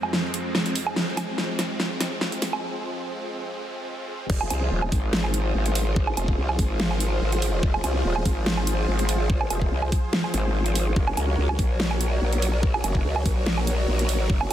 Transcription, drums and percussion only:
0.03 low woodblock medium
0.13 snare medium
0.34 closed hi-hat medium
0.55 snare medium
0.66 closed hi-hat soft
0.76 open hi-hat medium
0.87 low woodblock medium
0.96 snare medium
1.17 snare medium
1.17 closed hi-hat medium
1.17 low woodblock medium
1.38 snare medium
1.59 snare medium
1.59 closed hi-hat medium
1.80 snare medium
2.01 snare medium
2.01 closed hi-hat medium
2.21 snare medium
2.32 closed hi-hat soft
2.42 snare medium
2.42 open hi-hat medium
2.53 low woodblock medium
4.30 kick loud
4.30 crash loud
4.41 low woodblock medium
4.50 closed hi-hat medium
4.50 low woodblock medium
4.82 low woodblock medium
4.92 kick loud
4.92 open hi-hat medium
5.13 snare loud
5.24 low woodblock medium
5.34 closed hi-hat medium
5.66 closed hi-hat soft
5.75 open hi-hat loud
5.96 kick loud
6.07 low woodblock medium
6.17 closed hi-hat medium
6.17 low woodblock medium
6.28 kick medium
6.49 low woodblock medium
6.59 kick loud
6.59 open hi-hat medium
6.80 snare loud
6.91 low woodblock soft
7.00 closed hi-hat medium
7.32 closed hi-hat soft
7.42 open hi-hat medium
7.63 kick loud
7.74 low woodblock medium
7.84 closed hi-hat medium
7.84 low woodblock medium
8.16 low woodblock medium
8.26 kick loud
8.26 open hi-hat medium
8.46 snare loud
8.57 low woodblock soft
8.67 closed hi-hat medium
8.99 closed hi-hat soft
9.09 open hi-hat medium
9.30 kick loud
9.41 low woodblock medium
9.50 closed hi-hat medium
9.50 low woodblock medium
9.62 kick medium
9.82 low woodblock medium
9.92 kick loud
9.92 open hi-hat medium
10.13 snare loud
10.24 low woodblock soft
10.34 closed hi-hat medium
10.66 closed hi-hat soft
10.75 open hi-hat medium
10.96 kick loud
11.07 low woodblock medium
11.17 closed hi-hat medium
11.17 low woodblock medium
11.49 low woodblock medium
11.59 kick loud
11.59 open hi-hat medium
11.80 snare loud
11.91 low woodblock medium
12.01 closed hi-hat medium
12.33 closed hi-hat soft
12.42 open hi-hat medium
12.63 kick loud
12.74 low woodblock medium
12.84 closed hi-hat medium
12.84 low woodblock medium
12.95 kick medium
13.16 low woodblock medium
13.26 kick loud
13.26 open hi-hat medium
13.46 snare loud
13.58 low woodblock medium
13.67 closed hi-hat medium
13.99 closed hi-hat soft
14.09 open hi-hat medium
14.30 kick loud
14.41 low woodblock medium

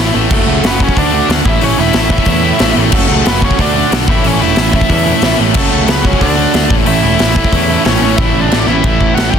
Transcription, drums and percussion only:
0.31 kick loud
0.31 crash loud
0.64 snare loud
0.64 open hi-hat medium
0.80 kick loud
0.89 kick medium
0.97 kick loud
0.97 open hi-hat medium
1.30 snare loud
1.30 open hi-hat medium
1.45 kick loud
1.61 open hi-hat medium
1.93 snare loud
1.93 open hi-hat medium
2.10 kick loud
2.18 kick medium
2.25 kick loud
2.25 open hi-hat medium
2.59 snare loud
2.59 open hi-hat medium
2.92 kick loud
2.92 crash loud
3.26 snare loud
3.26 open hi-hat medium
3.42 kick loud
3.51 kick loud
3.59 kick loud
3.59 open hi-hat medium
3.92 snare loud
3.92 open hi-hat medium
4.08 kick loud
4.24 open hi-hat medium
4.56 snare loud
4.56 open hi-hat medium
4.73 kick loud
4.81 kick loud
4.90 kick loud
4.90 open hi-hat medium
5.22 snare loud
5.22 open hi-hat medium
5.54 kick loud
5.54 crash loud
5.88 snare loud
5.88 open hi-hat medium
6.05 kick medium
6.13 kick loud
6.21 kick loud
6.21 open hi-hat medium
6.54 snare loud
6.54 open hi-hat medium
6.70 kick loud
6.86 open hi-hat medium
7.19 snare loud
7.19 open hi-hat medium
7.36 kick loud
7.44 kick loud
7.52 kick loud
7.52 open hi-hat medium
7.85 snare loud
7.85 open hi-hat medium
8.18 kick loud
8.18 crash medium
8.52 snare loud
8.52 crash medium
8.84 kick loud
8.84 crash medium
9.01 kick medium
9.17 snare loud
9.17 crash medium
9.34 kick medium

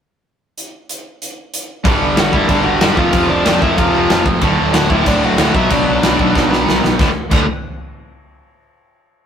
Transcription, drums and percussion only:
0.58 closed hi-hat medium
0.89 closed hi-hat medium
1.22 closed hi-hat medium
1.54 closed hi-hat medium
1.85 kick loud
1.85 crash medium
2.17 snare loud
2.17 crash medium
2.33 kick medium
2.49 kick medium
2.49 crash medium
2.81 snare loud
2.81 crash medium
2.97 kick medium
3.13 kick medium
3.13 crash medium
3.45 snare loud
3.45 crash medium
3.62 kick medium
3.78 kick loud
3.78 crash medium
4.10 snare loud
4.10 crash medium
4.26 kick loud
4.41 kick medium
4.41 crash medium
4.74 snare loud
4.74 crash medium
4.90 kick medium
5.06 kick loud
5.06 crash medium
5.38 snare loud
5.38 crash medium
5.55 kick loud
5.70 kick medium
5.70 crash medium
6.03 snare loud
6.03 crash medium
6.19 kick medium
6.36 kick loud
6.36 snare medium
6.53 snare medium
6.69 snare loud
6.84 snare medium
6.99 kick loud
6.99 snare medium
7.31 kick loud
7.31 crash medium

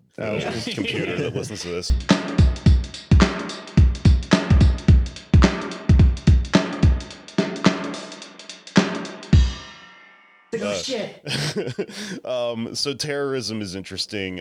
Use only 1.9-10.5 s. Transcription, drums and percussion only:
2.00 closed hi-hat medium
2.10 snare loud
2.10 clap medium
2.10 closed hi-hat medium
2.10 tambourine loud
2.28 closed hi-hat medium
2.38 kick loud
2.38 closed hi-hat medium
2.38 tambourine medium
2.56 closed hi-hat medium
2.66 kick loud
2.66 closed hi-hat medium
2.66 tambourine medium
2.84 closed hi-hat medium
2.94 closed hi-hat medium
2.94 tambourine medium
3.11 kick medium
3.11 closed hi-hat medium
3.21 snare loud
3.21 clap loud
3.21 closed hi-hat medium
3.21 tambourine medium
3.39 closed hi-hat soft
3.49 closed hi-hat medium
3.49 tambourine medium
3.67 closed hi-hat medium
3.77 kick loud
3.77 closed hi-hat medium
3.95 closed hi-hat medium
4.05 kick loud
4.05 closed hi-hat medium
4.05 tambourine medium
4.23 closed hi-hat medium
4.32 snare loud
4.32 clap loud
4.32 closed hi-hat medium
4.32 tambourine loud
4.50 kick medium
4.50 closed hi-hat medium
4.61 kick medium
4.61 closed hi-hat medium
4.61 tambourine medium
4.78 closed hi-hat medium
4.88 kick loud
4.88 closed hi-hat medium
5.06 closed hi-hat medium
5.16 closed hi-hat medium
5.34 kick loud
5.34 closed hi-hat soft
5.43 snare loud
5.43 clap medium
5.43 closed hi-hat medium
5.62 closed hi-hat soft
5.72 closed hi-hat medium
5.89 kick medium
5.89 closed hi-hat medium
6.00 kick loud
6.00 closed hi-hat medium
6.17 closed hi-hat medium
6.27 kick loud
6.27 closed hi-hat medium
6.45 closed hi-hat medium
6.54 snare loud
6.54 clap medium
6.54 closed hi-hat medium
6.73 closed hi-hat medium
6.83 kick medium
6.83 closed hi-hat medium
7.01 closed hi-hat medium
7.11 closed hi-hat medium
7.28 closed hi-hat medium
7.38 snare medium
7.38 closed hi-hat medium
7.56 closed hi-hat medium
7.65 snare loud
7.65 clap medium
7.65 closed hi-hat medium
7.84 closed hi-hat soft
7.94 open hi-hat medium
8.12 closed hi-hat medium
8.22 closed hi-hat medium
8.39 closed hi-hat medium
8.49 closed hi-hat medium
8.67 closed hi-hat medium
8.77 snare loud
8.77 clap medium
8.77 closed hi-hat medium
8.95 closed hi-hat medium
9.05 closed hi-hat medium
9.23 closed hi-hat medium
9.33 kick loud
9.33 crash medium

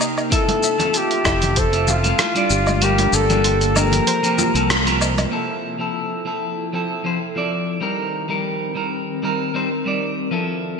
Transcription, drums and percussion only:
0.01 low woodblock medium
0.01 shaker medium
0.18 low woodblock medium
0.18 shaker soft
0.32 kick loud
0.32 closed hi-hat medium
0.32 shaker soft
0.49 closed hi-hat soft
0.49 high conga medium
0.63 shaker medium
0.79 closed hi-hat soft
0.79 low conga medium
0.79 shaker soft
0.94 closed hi-hat medium
0.94 shaker soft
1.11 closed hi-hat soft
1.25 kick loud
1.25 cross-stick medium
1.25 low woodblock medium
1.25 shaker medium
1.42 closed hi-hat soft
1.42 low conga medium
1.42 shaker soft
1.56 kick loud
1.56 closed hi-hat medium
1.56 shaker soft
1.73 closed hi-hat soft
1.73 shaker soft
1.88 low conga medium
1.88 shaker medium
2.04 closed hi-hat soft
2.04 high conga medium
2.04 shaker soft
2.19 cross-stick medium
2.19 closed hi-hat medium
2.19 shaker soft
2.36 closed hi-hat soft
2.36 shaker soft
2.50 shaker medium
2.67 high conga medium
2.67 low woodblock medium
2.67 shaker soft
2.82 closed hi-hat medium
2.82 shaker soft
2.98 closed hi-hat soft
2.98 high conga medium
2.98 shaker soft
3.13 shaker medium
3.30 closed hi-hat soft
3.30 low conga loud
3.30 shaker soft
3.44 closed hi-hat medium
3.44 shaker soft
3.61 closed hi-hat soft
3.61 shaker soft
3.76 high conga medium
3.76 low woodblock medium
3.76 shaker medium
3.92 closed hi-hat medium
3.92 low conga medium
3.92 shaker soft
4.07 closed hi-hat medium
4.07 shaker soft
4.24 closed hi-hat soft
4.24 shaker soft
4.38 high conga medium
4.38 low conga loud
4.38 shaker medium
4.55 closed hi-hat soft
4.55 shaker soft
4.70 cross-stick medium
4.70 closed hi-hat medium
4.70 shaker soft
4.87 closed hi-hat soft
4.87 shaker soft
5.01 low woodblock medium
5.01 shaker medium
5.18 closed hi-hat soft
5.18 high conga medium
5.18 low woodblock medium
5.18 shaker soft

